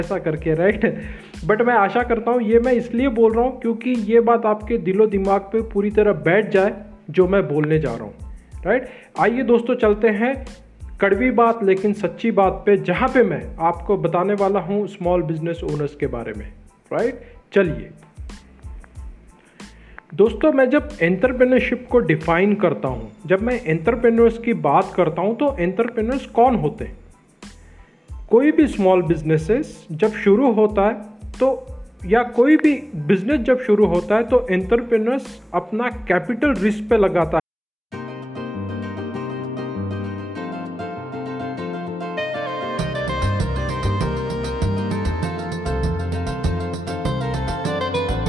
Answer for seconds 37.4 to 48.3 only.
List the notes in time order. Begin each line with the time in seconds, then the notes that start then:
37.92 C3 A#3 D#4 G4 A#4 C5 D#5
38.08 A#4 C5 D#5
38.22 muted cavaquinho stroke
38.35 A#3 D#4 G4 A#4 C5 D#5
38.54 G2
38.69 A#3 D#4 G4 A#4 C5 D#5
38.82 D#4 A#4 C5 D#5
38.97 A#3 D#4 G4 A#4 C5 D#5
39.14 C3 A#3 D#4 G4 A#4 C5 D#5
39.30 A#4 C5 D#5
39.43 muted cavaquinho stroke
39.57 A#3 D#4 G4 A#4 C5 D#5
39.75 G2
39.91 A#3 D#4 G4 A#4 C5 D#5
40.04 D#4 A#4 C5 D#5
40.18 A#4 C5 D#5
40.35 F3 C4 D#4 A4 C5 F5
40.52 A4 C5 F5
40.65 muted cavaquinho stroke
40.79 C4 D#4 A4 C5 F5
40.97 C3
41.12 C4 D#4 A4 C5 F5
41.26 D#4 A4 C5 F5
41.39 C4 D#4 A4 C5 F5
41.57 F3 C4 D#4 A4 C5 F5
41.73 A4 C5 F5
41.86 C4 D#4 A4, muted cavaquinho stroke
42.00 A4 C5 F5
42.18 C3 D#5
42.34 C4 D#4 A4 C5 D5 F5
42.47 D#4 A4 C5 F5
42.61 A#3 D#4 G4 A4 C5 F5
42.78 C2 C3 D#4 A#4 C5 D#5, pandeiro
42.94 A#4 C5 D5 D#5, pandeiro
43.08 A#3 D#4 G4 C5, muted cavaquinho stroke, pandeiro
43.21 G2 A#4 C5 D#5, pandeiro
43.40 C2 G2 A#4, pandeiro
43.55 A#3 D#4 G4 A#4 C5 D5 D#5, pandeiro
43.68 D#4 A#4 C5 D#5, pandeiro
43.82 G2 A#3 D#4 G4 A#4 C5 D#5, pandeiro
44.00 C2 C3 A#3 D#4 G4 A#4 C5 D#5, pandeiro
44.16 A#4 C5 D#5, pandeiro
44.30 A#3 D#4 G4, muted cavaquinho stroke, pandeiro
44.43 A#4 C5 D#5, pandeiro
44.62 G2, pandeiro
44.77 A#3 D#4 G4 A#4 C5 D#5, pandeiro
44.90 D#4 A4 A#4 C5 D#5, pandeiro
45.04 E2 C4 D#4 A4 A#4 C5 D#5, pandeiro
45.22 F2 F3 D#4 A4 C5 F5, pandeiro
45.38 A4 C5 F5, pandeiro
45.52 muted cavaquinho stroke, pandeiro
45.65 C2 C4 D#4 A4 C5 F5, pandeiro
45.83 F2 C3, pandeiro
45.99 A4 C5 F5, pandeiro
46.12 C4 D#4 A4 C5 F5, pandeiro
46.26 C2 A4 C5 F5, pandeiro
46.43 F2 F3 C4 D#4 A4 C5 F5, pandeiro
46.60 A4 C5 F5, pandeiro
46.73 muted cavaquinho stroke, pandeiro
46.87 C4 D#4 A4 C5 F5, pandeiro
47.04 C2 C3 C5, pandeiro
47.20 A4 A#4 C5 F5, pandeiro
47.33 C4 D#4 A4 C5 F5, pandeiro
47.47 F2 A4 C5 F5, pandeiro
47.65 F#2 F#3 C4 D4 A4 C5 D5 F#5, pandeiro
47.81 C5 D5 F#5, pandeiro
47.94 B4, muted cavaquinho stroke, pandeiro
48.08 A1 C4 D4 A4 C5 D5 F#5, pandeiro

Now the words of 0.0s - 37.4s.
ऐसा करके राइट बट मैं आशा करता हूँ, ये मैं इसलिए बोल रहा हूँ क्योंकि ये बात आपके दिलो दिमाग पे पूरी तरह बैठ जाए, जो मैं बोलने जा रहा हूँ। राइट आइए दोस्तों, चलते हैं कड़वी बात लेकिन सच्ची बात पे, जहाँ पे मैं आपको बताने वाला हूँ स्मॉल बिज़नेस ओनर्स के बारे में। राइट चलिए। दोस्तों, मैं जब एंटरप्रेन्योरशिप को डिफाइन करता हूँ, जब मैं एंटरप्रेन्योर्स की बात करता हूँ तो एंटरप्रेन्योर्स कौन होते हैं? कोई भी स्मॉल बिजनेसेस जब शुरू होता है तो या कोई भी बिज़नेस जब शुरू होता है तो एंटरप्रेनर्स अपना कैपिटल रिस्क पे लगाता